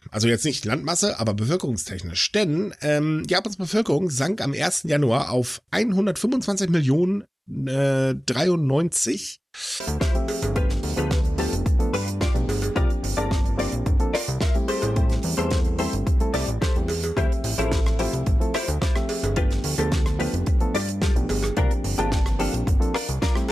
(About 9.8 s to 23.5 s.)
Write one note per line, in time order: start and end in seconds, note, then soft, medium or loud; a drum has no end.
9.87 9.98 D2 loud
9.87 closed hi-hat medium
10.00 10.15 E4 medium
10.00 10.15 F4 medium
10.00 10.15 G4 medium
10.00 10.15 C5 medium
10.00 kick loud
10.00 snare loud
10.00 closed hi-hat medium
10.14 10.53 F3 medium
10.14 10.53 A3 medium
10.14 10.53 C4 medium
10.14 10.53 G4 loud
10.14 10.53 E5 medium
10.14 closed hi-hat soft
10.28 muted clean electric guitar stroke soft
10.28 open hi-hat medium
10.28 cowbell medium
10.42 10.79 G1 medium
10.42 closed hi-hat medium
10.42 cowbell medium
10.55 10.94 F3 medium
10.55 10.94 A3 medium
10.55 10.94 B3 medium
10.55 10.94 D4 medium
10.55 10.70 F4 loud
10.55 10.70 G4 medium
10.55 10.94 G4 loud
10.55 10.70 B4 loud
10.55 kick loud
10.55 closed hi-hat medium
10.69 snare soft
10.69 closed hi-hat soft
10.83 10.94 D2 medium
10.83 muted clean electric guitar stroke soft
10.83 open hi-hat loud
10.96 11.48 D2 loud
10.96 11.35 F3 medium
10.96 11.35 A3 medium
10.96 11.35 B3 medium
10.96 11.35 D4 medium
10.96 11.18 F4 medium
10.96 11.18 G4 medium
10.96 11.35 A4 medium
10.96 11.18 B4 loud
10.96 closed hi-hat medium
10.96 cowbell medium
11.11 kick loud
11.11 snare loud
11.11 closed hi-hat medium
11.25 closed hi-hat soft
11.38 11.76 F3 loud
11.38 11.76 A3 medium
11.38 11.77 B3 medium
11.38 11.77 D4 medium
11.38 11.53 F4 medium
11.38 11.53 G4 medium
11.38 11.77 G4 loud
11.38 11.53 A4 medium
11.38 open hi-hat loud
11.53 11.63 F1 medium
11.53 closed hi-hat medium
11.66 muted clean electric guitar stroke soft
11.66 kick loud
11.66 closed hi-hat medium
11.79 11.95 F3 medium
11.79 11.95 A3 medium
11.79 11.95 B3 medium
11.79 11.95 D4 medium
11.79 11.95 A4 loud
11.79 closed hi-hat soft
11.93 12.30 G2 medium
11.93 12.08 F4 loud
11.93 12.08 G4 medium
11.93 12.08 B4 loud
11.93 open hi-hat medium
12.08 closed hi-hat medium
12.21 12.35 F4 medium
12.21 12.35 G4 medium
12.21 12.35 D5 medium
12.21 kick loud
12.21 snare loud
12.21 closed hi-hat medium
12.34 12.46 B1 medium
12.34 12.72 F3 medium
12.34 12.72 A3 medium
12.34 12.73 B3 medium
12.34 12.73 D4 medium
12.34 12.73 G4 loud
12.34 closed hi-hat soft
12.48 12.70 G1 loud
12.48 muted clean electric guitar stroke soft
12.48 open hi-hat loud
12.48 cowbell medium
12.62 closed hi-hat medium
12.62 cowbell medium
12.75 12.87 C2 loud
12.75 13.14 F3 medium
12.75 13.14 A#3 medium
12.75 13.14 C4 medium
12.75 13.14 D4 medium
12.75 12.90 F4 loud
12.75 13.15 G4 loud
12.75 12.90 A#4 medium
12.75 12.90 D5 loud
12.75 kick loud
12.75 closed hi-hat medium
12.90 closed hi-hat soft
13.03 13.14 G1 medium
13.03 muted clean electric guitar stroke soft
13.03 open hi-hat loud
13.17 13.68 G1 medium
13.17 13.55 F3 medium
13.17 13.55 A#3 medium
13.17 13.55 C4 medium
13.17 13.56 D4 medium
13.17 13.38 F4 medium
13.17 13.38 A#4 medium
13.17 13.38 D5 loud
13.17 13.56 A5 medium
13.17 closed hi-hat medium
13.17 cowbell medium
13.31 kick loud
13.31 snare loud
13.31 closed hi-hat medium
13.46 closed hi-hat soft
13.58 13.96 F3 medium
13.58 13.96 A#3 medium
13.58 13.97 C4 medium
13.58 13.97 D4 medium
13.58 13.73 F4 medium
13.58 13.97 G4 loud
13.58 13.73 A#4 medium
13.58 13.73 D5 medium
13.58 open hi-hat medium
13.72 13.83 A#1 medium
13.72 closed hi-hat medium
13.86 13.97 G1 medium
13.86 muted clean electric guitar stroke soft
13.86 kick loud
13.86 closed hi-hat medium
13.99 14.15 F3 medium
13.99 14.15 A#3 medium
13.99 14.15 C4 medium
13.99 14.15 D4 medium
13.99 14.15 A4 loud
13.99 closed hi-hat soft
14.14 14.28 F4 loud
14.14 14.28 A#4 loud
14.14 14.28 D5 loud
14.14 snare soft
14.14 open hi-hat loud
14.28 14.39 C2 loud
14.28 closed hi-hat medium
14.41 14.55 F4 medium
14.41 14.55 A#4 medium
14.41 14.55 E5 medium
14.41 kick loud
14.41 snare loud
14.41 closed hi-hat medium
14.55 14.93 G3 medium
14.55 14.93 A3 medium
14.55 14.93 C4 medium
14.55 14.93 E4 medium
14.55 14.93 G4 loud
14.55 closed hi-hat soft
14.68 15.13 G4 medium
14.68 15.13 A4 medium
14.68 15.13 C5 loud
14.68 open hi-hat medium
14.68 cowbell medium
14.82 15.19 A1 medium
14.82 closed hi-hat medium
14.82 cowbell medium
14.96 15.34 G3 medium
14.96 15.34 A3 medium
14.96 15.35 C4 medium
14.96 15.35 E4 medium
14.96 15.35 G4 loud
14.96 kick loud
14.96 closed hi-hat medium
15.09 snare soft
15.09 closed hi-hat soft
15.23 15.35 E2 medium
15.23 muted clean electric guitar stroke soft
15.23 open hi-hat loud
15.37 15.88 E2 loud
15.37 15.75 G3 medium
15.37 15.75 A3 medium
15.37 15.76 C4 medium
15.37 15.76 E4 medium
15.37 15.58 G4 medium
15.37 15.76 A4 medium
15.37 15.58 A4 medium
15.37 15.58 C5 loud
15.37 closed hi-hat medium
15.37 cowbell medium
15.51 kick loud
15.51 snare loud
15.51 closed hi-hat medium
15.64 closed hi-hat soft
15.79 16.17 G3 loud
15.79 16.17 A3 medium
15.79 16.17 C4 medium
15.79 16.17 E4 medium
15.79 15.93 G4 medium
15.79 16.18 G4 loud
15.79 15.93 A4 medium
15.79 15.93 C5 medium
15.79 open hi-hat medium
15.93 16.03 G1 medium
15.93 closed hi-hat medium
16.06 muted clean electric guitar stroke soft
16.06 kick loud
16.06 closed hi-hat medium
16.20 16.31 G3 medium
16.20 16.31 A3 medium
16.20 16.31 C4 medium
16.20 16.32 E4 medium
16.20 16.32 A4 loud
16.20 closed hi-hat soft
16.34 16.45 C2 medium
16.34 16.49 G3 medium
16.34 16.50 A3 medium
16.34 16.50 C4 medium
16.34 16.50 E4 medium
16.34 16.48 G4 loud
16.34 16.50 G4 medium
16.34 16.48 A4 medium
16.34 16.48 D5 loud
16.34 open hi-hat loud
16.47 16.58 A1 medium
16.47 closed hi-hat medium
16.61 16.75 G4 medium
16.61 16.75 A4 medium
16.61 16.76 C5 medium
16.61 kick loud
16.61 snare loud
16.61 closed hi-hat medium
16.76 17.12 E2 medium
16.76 16.91 G3 medium
16.76 16.91 A3 medium
16.76 16.91 C4 medium
16.76 16.91 E4 medium
16.76 16.91 G4 medium
16.76 closed hi-hat soft
16.88 muted clean electric guitar stroke soft
16.88 open hi-hat medium
16.88 cowbell medium
17.03 closed hi-hat medium
17.03 cowbell medium
17.16 17.28 D2 loud
17.16 17.55 F3 medium
17.16 17.55 A3 medium
17.16 17.55 C4 medium
17.16 17.31 E4 medium
17.16 17.31 F4 medium
17.16 17.31 G4 medium
17.16 17.55 G4 loud
17.16 17.31 C5 loud
17.16 17.55 E5 medium
17.16 kick loud
17.16 closed hi-hat medium
17.32 closed hi-hat soft
17.44 17.55 A1 medium
17.44 muted clean electric guitar stroke soft
17.44 open hi-hat loud
17.58 18.08 A1 medium
17.58 17.96 F3 medium
17.58 17.96 A3 medium
17.58 17.96 C4 medium
17.58 17.79 E4 medium
17.58 17.79 F4 medium
17.58 17.79 G4 medium
17.58 17.97 A4 medium
17.58 17.79 C5 medium
17.58 17.96 E5 medium
17.58 closed hi-hat medium
17.58 cowbell medium
17.72 kick loud
17.72 snare loud
17.72 closed hi-hat medium
17.86 cross-stick medium
17.86 closed hi-hat soft
17.99 18.37 F3 loud
17.99 18.37 A3 medium
17.99 18.37 C4 medium
17.99 18.13 E4 medium
17.99 18.13 F4 medium
17.99 18.13 G4 medium
17.99 18.38 G4 loud
17.99 18.13 C5 medium
17.99 18.38 E5 medium
17.99 open hi-hat loud
18.13 18.24 C2 medium
18.13 closed hi-hat medium
18.26 18.38 A1 medium
18.26 muted clean electric guitar stroke soft
18.26 kick loud
18.26 closed hi-hat medium
18.40 18.55 F3 medium
18.40 18.56 A3 medium
18.40 18.56 C4 medium
18.40 18.56 E4 medium
18.40 18.56 A4 medium
18.40 closed hi-hat soft
18.54 18.68 E4 loud
18.54 18.68 F4 medium
18.54 18.68 G4 medium
18.54 18.68 C5 loud
18.54 cross-stick medium
18.54 snare soft
18.54 open hi-hat loud
18.68 18.79 D2 loud
18.68 closed hi-hat medium
18.81 18.96 E4 medium
18.81 18.96 F4 medium
18.81 18.96 G4 medium
18.81 18.96 C5 medium
18.81 kick loud
18.81 snare loud
18.81 closed hi-hat medium
18.95 19.33 F3 medium
18.95 19.33 A3 medium
18.95 19.34 C4 medium
18.95 19.34 G4 loud
18.95 19.34 E5 medium
18.95 cross-stick medium
18.95 closed hi-hat soft
19.09 muted clean electric guitar stroke soft
19.09 open hi-hat medium
19.09 cowbell medium
19.23 19.59 G1 medium
19.23 closed hi-hat medium
19.23 cowbell medium
19.36 19.75 F3 medium
19.36 19.75 A3 medium
19.36 19.75 B3 medium
19.36 19.75 D4 medium
19.36 19.51 F4 loud
19.36 19.51 G4 medium
19.36 19.75 G4 loud
19.36 19.51 B4 loud
19.36 kick loud
19.36 closed hi-hat medium
19.50 snare soft
19.50 closed hi-hat soft
19.64 19.75 D2 medium
19.64 muted clean electric guitar stroke soft
19.64 open hi-hat loud
19.78 20.28 D2 medium
19.78 20.16 F3 medium
19.78 20.16 A3 medium
19.78 20.16 B3 medium
19.78 20.16 D4 medium
19.78 19.99 F4 medium
19.78 19.99 G4 medium
19.78 19.99 A4 medium
19.78 20.16 A4 medium
19.78 closed hi-hat medium
19.78 cowbell medium
19.92 kick loud
19.92 snare loud
19.92 closed hi-hat medium
20.06 cross-stick medium
20.06 closed hi-hat soft
20.19 20.57 F3 loud
20.19 20.57 A3 medium
20.19 20.58 B3 medium
20.19 20.58 D4 medium
20.19 20.33 F4 medium
20.19 20.33 G4 medium
20.19 20.58 G4 loud
20.19 20.33 B4 medium
20.19 open hi-hat medium
20.33 20.44 F1 medium
20.33 closed hi-hat medium
20.46 muted clean electric guitar stroke soft
20.46 kick loud
20.46 closed hi-hat medium
20.60 20.76 F3 medium
20.60 20.76 A3 medium
20.60 20.76 B3 medium
20.60 20.76 D4 medium
20.60 20.76 A4 loud
20.60 closed hi-hat soft
20.74 21.11 G2 medium
20.74 20.89 F4 medium
20.74 20.89 G4 medium
20.74 20.89 D5 loud
20.74 open hi-hat loud
20.89 closed hi-hat medium
21.02 21.16 F4 medium
21.02 21.16 G4 medium
21.02 21.16 A4 medium
21.02 kick loud
21.02 snare loud
21.02 closed hi-hat medium
21.15 21.26 B1 medium
21.15 21.53 F3 medium
21.15 21.54 A3 medium
21.15 21.54 B3 medium
21.15 21.54 D4 medium
21.15 21.54 G4 loud
21.15 closed hi-hat soft
21.29 21.51 G1 loud
21.29 muted clean electric guitar stroke soft
21.29 open hi-hat loud
21.29 cowbell medium
21.43 cross-stick medium
21.43 closed hi-hat medium
21.43 cowbell medium
21.57 21.68 C2 loud
21.57 21.95 F3 medium
21.57 21.95 A#3 medium
21.57 21.95 C4 medium
21.57 21.71 D4 loud
21.57 21.95 D4 medium
21.57 21.71 F4 medium
21.57 21.95 G4 loud
21.57 21.71 A#4 loud
21.57 kick loud
21.57 closed hi-hat medium
21.71 closed hi-hat soft
21.84 21.95 G1 medium
21.84 muted clean electric guitar stroke soft
21.84 open hi-hat medium
21.98 22.48 G1 loud
21.98 22.36 F3 medium
21.98 22.36 A#3 medium
21.98 22.36 C4 medium
21.98 22.36 D4 medium
21.98 22.19 D4 medium
21.98 22.19 F4 medium
21.98 22.19 G4 medium
21.98 22.36 A5 loud
21.98 closed hi-hat medium
21.98 cowbell medium
22.12 kick loud
22.12 snare loud
22.12 closed hi-hat medium
22.26 cross-stick medium
22.26 closed hi-hat soft
22.39 22.77 F3 loud
22.39 22.77 A#3 medium
22.39 22.78 C4 medium
22.39 22.78 D4 medium
22.39 22.54 D4 medium
22.39 22.54 F4 medium
22.39 22.78 G4 loud
22.39 22.54 A4 medium
22.39 open hi-hat loud
22.53 22.64 A#1 medium
22.53 closed hi-hat medium
22.67 22.78 G1 medium
22.67 muted clean electric guitar stroke soft
22.67 kick loud
22.67 closed hi-hat medium
22.80 22.96 F3 medium
22.80 22.96 A#3 medium
22.80 22.96 C4 medium
22.80 22.96 D4 medium
22.80 22.96 A4 loud
22.80 closed hi-hat soft
22.94 23.09 D4 loud
22.94 23.09 F4 loud
22.94 23.09 A#4 loud
22.94 cross-stick medium
22.94 snare soft
22.94 open hi-hat loud
23.09 23.19 C2 loud
23.09 closed hi-hat medium
23.22 23.36 D4 medium
23.22 23.36 F4 medium
23.22 23.36 A#4 medium
23.22 kick loud
23.22 snare loud
23.22 closed hi-hat medium
23.35 23.51 G3 loud
23.35 23.51 A3 medium
23.35 23.51 C4 medium
23.35 23.51 E4 medium
23.35 23.51 G4 loud
23.35 cross-stick medium
23.35 closed hi-hat soft